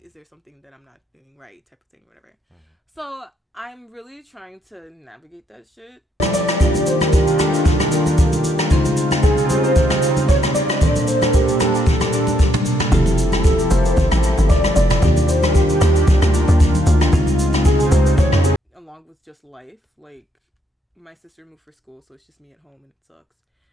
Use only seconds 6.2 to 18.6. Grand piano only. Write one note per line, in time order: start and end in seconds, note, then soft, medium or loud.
6.20 6.32 D5 loud
6.34 6.83 D5 loud
6.86 6.91 C5 medium
7.01 7.12 A#4 medium
7.13 8.14 G4 medium
9.23 9.48 G#4 medium
9.49 9.62 C5 medium
9.64 10.30 C5 loud
10.28 10.34 C#5 loud
10.54 11.03 D5 loud
11.04 11.22 C5 loud
11.04 11.07 D5 medium
11.22 11.33 A#4 medium
11.34 12.35 G4 medium
13.44 13.69 A4 loud
13.70 13.83 C5 loud
13.85 14.45 C5 loud
14.49 14.74 D5 loud
14.75 15.30 D5 loud
15.28 15.42 C5 loud
15.42 15.55 A#4 medium
15.54 16.56 G4 medium
17.65 17.93 G#4 loud
17.91 18.04 C5 loud
18.06 18.18 C5 loud
18.18 18.42 C#5 loud
18.44 18.56 G#4 medium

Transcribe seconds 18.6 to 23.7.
along with just life. Like, my sister moved for school, so it's just me at home, and it sucks.